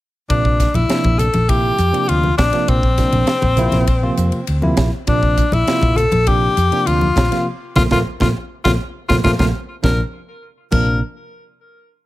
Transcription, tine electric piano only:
0.29 C3 F3 A#3 D4
0.89 C3 F3 A#3 D4
1.48 C3 F3 A#3 E4
1.92 C3 F3 A#3 D4
2.53 C3 F3 A#3 D4
2.98 C3 F3 A#3 D4
3.57 C3 F3 A#3 E4
4.02 C3 F3 A#3 F4
4.62 C3 F3 A#3 E4
5.07 C3 F3 A#3 D4
5.67 C3 F3 A#3 F4
6.26 C3 F3 A#3 D4
6.71 C3 F3 A#3 D4
7.31 C3 F3 A#3 F4
7.77 F3 A3 A#3
7.91 F3 A3 A#3
8.21 F3 A3 A#3
8.65 F3 A3 A#3
9.09 F3 A3 A#3
9.24 F3 A3 A#3
9.39 F3 A3 A#3
9.83 C3 F3 A#3 D4
10.71 C3 F3 A#3 D4

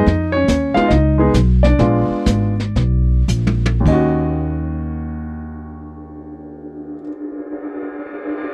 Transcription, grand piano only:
Already playing: D#4 D#5
0.32 C#5
0.37 C#4
0.74 G#3 B3 D#4 F4 F5
0.88 D#5
0.94 D#4
1.18 G#3 B3 D#4 G#4
1.63 D4 D5
1.79 G#3 B3 D4 F4
3.80 D#2
3.85 D#3 C#4 D#5
3.92 F#4

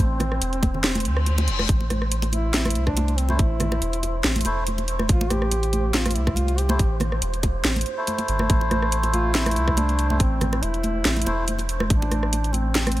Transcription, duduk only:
0.00 C4
2.33 E4
2.54 E4
2.87 D4
3.18 C4
3.39 E4
5.10 F4
5.31 G4
5.94 F4
6.15 E4
6.36 F4
6.58 G4
9.13 F4
9.35 E4
9.77 D4
10.20 C4
10.62 E4
11.91 D4
12.54 C4
12.75 C4

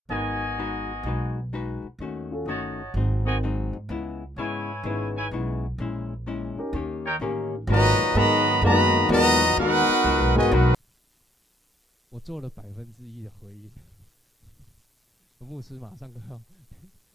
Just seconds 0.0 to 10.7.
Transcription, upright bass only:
0.09 G#1
1.03 B1
1.82 muted upright bass stroke
1.99 D#2
2.46 G1
2.94 G#1
3.73 G#2
3.89 C#2
4.36 G#2
4.83 G#1
5.31 B1
5.78 A#1
6.58 muted upright bass stroke
6.73 D#2
7.20 A1
7.67 G#1
7.99 muted upright bass stroke
8.15 G#2
8.62 F#2
9.09 E2
9.57 D#2
9.88 muted upright bass stroke
10.04 C#2
10.20 B1
10.35 G#1
10.51 B1

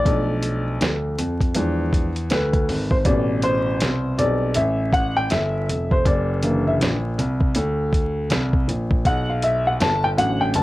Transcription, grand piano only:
0.06 B1
0.81 D2
1.18 F2
1.56 E2
2.31 D2
2.69 G#1
3.06 A1
3.81 C2
4.19 B1
4.56 A1
5.31 G1
5.68 F1
6.06 F#1
6.81 A#1
7.18 C2
7.56 D2
8.30 C2
8.68 A#1
9.05 B1
9.80 G1
10.18 A1
10.55 F#1

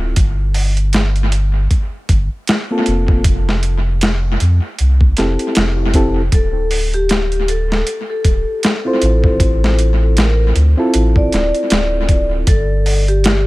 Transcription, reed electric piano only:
Already playing: C4 E4 F4 A4
2.71 A#3 C4 F4 A4
5.18 C4 E4 G4 A4
5.95 C4 E4 G4 A4
8.85 C4 E4 F4 C5
10.77 C4 E4 F4 A4

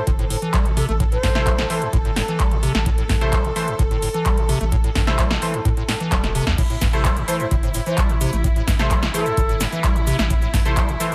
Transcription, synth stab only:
1.35 A3 E4 C5
1.70 A3 E4 C5
3.21 A3 E4 C5
3.56 A3 E4 C5
5.07 A3 E4 C5
5.42 A3 E4 C5
6.93 A3 E4 C5
7.28 A3 E4 C5
8.79 A3 E4 C5
9.14 A3 E4 C5
10.65 A3 E4 C5
11.00 A3 E4 C5

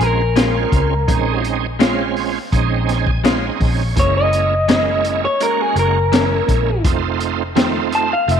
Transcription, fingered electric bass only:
0.00 A#1
0.72 C#2
1.08 A#1
2.53 A#1
3.60 A#1
3.96 F#1
5.76 F#1
6.48 A#1
6.84 F1
8.28 F1

